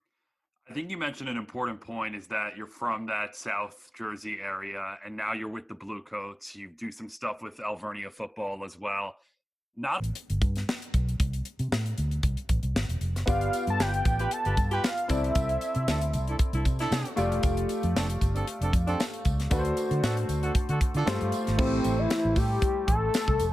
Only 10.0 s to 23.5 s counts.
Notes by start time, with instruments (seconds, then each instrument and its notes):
Already playing: fingered electric bass A1
10.04 closed hi-hat
10.15 closed hi-hat
10.30 fingered electric bass G1, closed hi-hat
10.42 fingered electric bass G2, kick, closed hi-hat
10.56 snare, closed hi-hat
10.69 snare
10.82 closed hi-hat
10.94 fingered electric bass B1, kick, closed hi-hat
11.09 closed hi-hat
11.20 fingered electric bass C2, kick, closed hi-hat
11.33 closed hi-hat
11.45 closed hi-hat
11.59 fingered electric bass C3, closed hi-hat
11.72 fingered electric bass A2, snare
11.86 closed hi-hat
11.98 fingered electric bass D2, closed hi-hat
12.11 closed hi-hat
12.23 fingered electric bass C2, kick, closed hi-hat
12.37 closed hi-hat
12.49 fingered electric bass A1, kick, closed hi-hat
12.63 fingered electric bass C2, closed hi-hat
12.75 fingered electric bass G#1, snare
12.89 fingered electric bass E1, closed hi-hat
13.01 fingered electric bass F1, closed hi-hat
13.15 fingered electric bass F#1, snare, closed hi-hat
13.26 fingered electric bass G1, grand piano B3 F4 G4 D5, kick, closed hi-hat, tambourine
13.30 analog synth lead F5
13.41 closed hi-hat
13.53 closed hi-hat, tambourine
13.67 fingered electric bass G2, analog synth lead A5, closed hi-hat
13.79 fingered electric bass G1, horn section F4 G4 B4, analog synth lead G5, snare, tambourine
13.94 closed hi-hat
14.05 fingered electric bass A1, kick, closed hi-hat, tambourine
14.19 horn section F4 G4 B4, closed hi-hat
14.31 analog synth lead A5, closed hi-hat
14.45 fingered electric bass G1, horn section F4 G4 B4, closed hi-hat
14.57 fingered electric bass G2, kick, closed hi-hat, tambourine
14.71 horn section F4 G4 B4, analog synth lead G5, closed hi-hat
14.83 analog synth lead F5, snare, tambourine
14.97 closed hi-hat
15.08 fingered electric bass C2, grand piano C4 E4 A4 D5, analog synth lead E5, kick, closed hi-hat, tambourine
15.24 closed hi-hat
15.35 fingered electric bass C2, kick, closed hi-hat, tambourine
15.49 closed hi-hat
15.61 closed hi-hat, tambourine
15.75 fingered electric bass C3, closed hi-hat
15.87 fingered electric bass D2, horn section D4 E4 A4, snare, tambourine
16.01 closed hi-hat
16.13 fingered electric bass C2, closed hi-hat, tambourine
16.27 horn section D4 E4 A4, closed hi-hat
16.39 kick, closed hi-hat
16.53 fingered electric bass C2, horn section D4 E4 A4, closed hi-hat
16.65 fingered electric bass C3, kick, closed hi-hat, tambourine
16.79 horn section D4 E4 A4, snare, closed hi-hat
16.91 fingered electric bass C3, snare, tambourine
17.05 closed hi-hat
17.16 fingered electric bass F1, grand piano A3 F4 G4 D5, closed hi-hat, tambourine
17.32 fingered electric bass E1, closed hi-hat
17.43 fingered electric bass F1, kick, closed hi-hat, tambourine
17.57 closed hi-hat
17.69 closed hi-hat, tambourine
17.83 fingered electric bass F2, closed hi-hat
17.96 fingered electric bass F1, horn section C4 D4 A4, snare, tambourine
18.10 closed hi-hat
18.21 fingered electric bass G1, kick, closed hi-hat, tambourine
18.35 horn section C4 D4 A4, closed hi-hat
18.47 closed hi-hat
18.61 fingered electric bass F1, horn section C4 D4 A4, closed hi-hat
18.73 fingered electric bass F2, kick, closed hi-hat, tambourine
18.87 horn section C4 D4 A4, closed hi-hat
19.00 snare, tambourine
19.13 closed hi-hat
19.25 fingered electric bass C#2, kick, closed hi-hat, tambourine
19.40 snare, closed hi-hat
19.50 fingered electric bass D2, grand piano A3 D4 F#4 B4, kick, closed hi-hat, tambourine
19.59 grand piano C5
19.65 closed hi-hat
19.77 closed hi-hat, tambourine
19.91 fingered electric bass D3, closed hi-hat
20.03 fingered electric bass A2, horn section D4 F#4 A4, snare, tambourine
20.17 closed hi-hat
20.29 fingered electric bass D2, closed hi-hat, tambourine
20.43 horn section D4 F#4 A4, closed hi-hat
20.55 kick, closed hi-hat
20.69 fingered electric bass D3, horn section D4 F#4 A4, closed hi-hat
20.81 kick, closed hi-hat
20.94 fingered electric bass D3, horn section D4 F4 A4, closed hi-hat
21.06 fingered electric bass G2, grand piano A3 F4 G4 C5, snare, tambourine
21.21 fingered electric bass G2, closed hi-hat
21.32 closed hi-hat, tambourine
21.47 fingered electric bass G#1, snare, closed hi-hat
21.57 fingered electric bass A1, grand piano A3 E4 G4 C5, analog synth lead C4, kick, crash, tambourine
21.84 fingered electric bass A1, closed hi-hat, tambourine
21.99 analog synth lead E4
22.10 snare, closed hi-hat, tambourine
22.25 fingered electric bass A1
22.36 fingered electric bass A2, analog synth lead G4, kick, open hi-hat, tambourine
22.62 kick, closed hi-hat
22.87 fingered electric bass A1, analog synth lead A4, kick, closed hi-hat
23.14 snare, closed hi-hat, tambourine
23.28 fingered electric bass C2, kick
23.40 fingered electric bass F1, closed hi-hat, tambourine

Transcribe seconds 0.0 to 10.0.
I think you mentioned an important point is that you're from that South Jersey area and now you're with the Bluecoats. You do some stuff with Alvernia football as well not